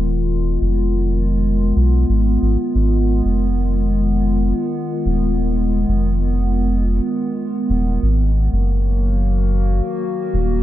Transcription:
Already playing: D#1 D#3 G#3 B3 F4 A#4
0.61 F1
1.76 B1
2.09 G#1
2.42 G#1
2.75 G#1
3.25 F1
5.05 D#1
5.88 F1
7.69 D#1
8.02 G#1 D#3
8.18 A#3
8.30 F#3
8.53 F#1
8.72 A#4
8.94 F#4
10.33 D#1

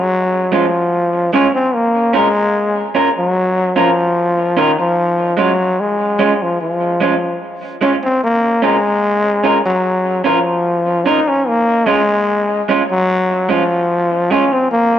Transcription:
Already playing: F#3
0.52 F3 G#3 C#4 F4
1.33 G#3 C#4 F4
1.55 C4, muted clean electric guitar stroke
1.75 A#3
2.13 G#3 C#4 F4 A#4
2.95 C#4 F4 A#4
3.18 F#3
3.76 F3 C#4 F4 A#4
4.57 D#3 C#4 F4 A#4
4.79 F3, muted clean electric guitar stroke
5.37 F#3 G#3 C#4 F4
5.80 G#3
6.19 G#3 C#4 F4
6.43 F3
6.61 F3
7.01 G#3 C#4 F4
7.81 G#3 C#4 F4
8.03 C4, muted clean electric guitar stroke
8.24 A#3
8.62 G#3 C#4 F4 A#4
9.44 C#4 F4 A#4
9.65 F#3
10.24 F3 C#4 F4 A#4
11.06 C#4 D#4 F4 A#4
11.28 C#4, muted clean electric guitar stroke
11.47 A#3
11.86 G#3 C#4 F4
12.69 G#3 C#4 F4
12.91 F#3
13.49 F3 G#3 C#4 F4
14.31 G#3 C#4 F4
14.52 C4, muted clean electric guitar stroke
14.72 A#3

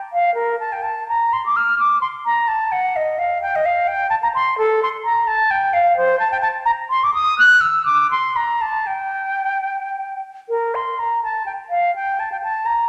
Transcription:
0.13 F5
0.35 A#4
0.60 A5
0.73 G5
0.83 A5
1.08 A#5
1.33 C6
1.46 D6
1.56 F6
1.79 D6
2.01 C6
2.26 A#5
2.48 A5
2.72 F#5
2.96 D#5
3.19 F5
3.42 G5
3.56 D#5
3.65 F5
3.88 G5
4.10 A5
4.23 A#5
4.35 C6
4.58 A4
4.83 C6
5.04 A#5
5.27 A5
5.51 G5
5.73 F5
5.97 C5
6.20 A5
6.32 G5
6.42 A5
6.65 A#5
6.90 C6
7.04 D6
7.14 D#6
7.39 F#6
7.61 E6
7.86 D6
8.11 C6
8.36 A#5
8.61 A5
8.87 G5
10.49 A#4
10.75 C6
10.99 A#5
11.24 A5
11.46 G5
11.70 F5
11.96 G5
12.20 A5
12.32 G5
12.43 A5
12.66 A#5

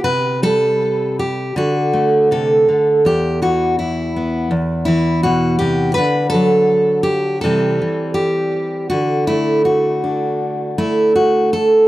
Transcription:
0.04 C3 B4
0.43 G3 A4
1.19 G4
1.56 D3 F#4
1.93 A3
2.31 C3 A4
2.69 D3
3.05 E2 G4
3.42 E3 F#4
3.79 E4
4.16 B3
4.51 E2
4.85 E3 E4
5.23 B2 F#4
5.59 C3 G4
5.94 D3 B4
6.30 A4
6.34 F#3
7.03 G4
7.41 C3 E3 G3 A4
7.46 C4
7.82 E3
8.14 G4
8.90 D3 F#4
9.27 A3 E4
9.65 F#4
10.04 D4
10.78 A3 E4
11.15 F#4
11.53 A4

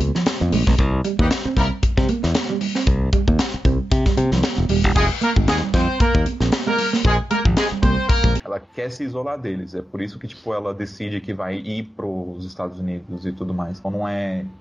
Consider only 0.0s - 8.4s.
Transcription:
Already playing: C#2
0.00 muted clean electric guitar stroke, closed hi-hat, muted conga, high conga
0.15 F3, snare
0.26 muted clean electric guitar stroke, snare, closed hi-hat, muted conga, high conga
0.40 F2, high conga
0.52 A#1 G#3, open hi-hat, muted conga, high conga, low conga
0.67 B1 G#3, kick, snare
0.78 C2, kick, closed hi-hat, muted conga
0.93 muted clean electric guitar stroke
1.04 G3, closed hi-hat, muted conga
1.19 D#2 E3 G3 A#3 D#4 G4, kick
1.30 muted clean electric guitar stroke, snare, closed hi-hat, muted conga
1.45 C4, muted fingered electric bass stroke
1.57 C2 G3 A#3 C4 E4 A#4, kick, snare, closed hi-hat, muted conga, low conga
1.82 muted fingered electric bass stroke, muted clean electric guitar stroke, kick, closed hi-hat, muted conga
1.97 C3 G3, kick, snare
2.09 A#3, closed hi-hat, muted conga, high conga
2.23 E2, snare
2.34 snare, closed hi-hat, muted conga, high conga
2.49 G3, high conga
2.61 muted clean electric guitar stroke, open hi-hat, muted conga, high conga, low conga
2.75 C4, snare
2.86 C2, kick, closed hi-hat, muted conga
3.02 muted clean electric guitar stroke
3.13 G3, kick, closed hi-hat, muted conga
3.28 D#2 A#3, kick
3.38 snare, closed hi-hat, muted conga
3.54 muted fingered electric bass stroke
3.65 C2 C4, kick, closed hi-hat, muted conga, low conga
3.91 C3, kick, closed hi-hat, muted conga
4.05 G3, kick, snare
4.17 C3, muted clean electric guitar stroke, closed hi-hat, muted conga, high conga
4.31 C2 F3, snare
4.42 muted clean electric guitar stroke, snare, closed hi-hat, muted conga, high conga
4.56 E1, high conga
4.69 D#1 G3, open hi-hat, high conga, low conga
4.84 E1 G3, kick, snare
4.95 F1 G#3 G#4, kick, crash, muted conga
5.11 muted clean electric guitar stroke
5.21 A#3 A#4, closed hi-hat, muted conga
5.36 G#1 G#3, kick
5.47 D#2 G#3 G#4, snare, closed hi-hat, muted conga
5.63 low conga
5.74 F2 C4 C5, kick, snare, closed hi-hat, low conga
6.00 A#3 A#4, muted fingered electric bass stroke, kick, closed hi-hat, muted conga
6.15 D#2, muted clean electric guitar stroke, kick
6.26 closed hi-hat, muted conga, high conga
6.40 A#1 C4, snare
6.52 snare, closed hi-hat, muted conga, high conga
6.67 G#3 A#3 A#4, high conga
6.78 muted clean electric guitar stroke, open hi-hat, muted conga, low conga
6.93 A#3, snare
7.05 A#1 G#3 G#4, kick, closed hi-hat
7.19 muted clean electric guitar stroke
7.31 G#3 A#3 A#4, closed hi-hat, muted conga
7.45 G#1 F3, kick
7.56 G#3 G#4, snare, closed hi-hat, muted conga
7.72 muted fingered electric bass stroke, low conga
7.82 C2 A#3 C4 C5, kick, closed hi-hat, low conga
8.08 A#3 A#4, kick, closed hi-hat, muted conga
8.23 A#1 G#3, kick
8.35 muted clean electric guitar stroke, closed hi-hat, high conga

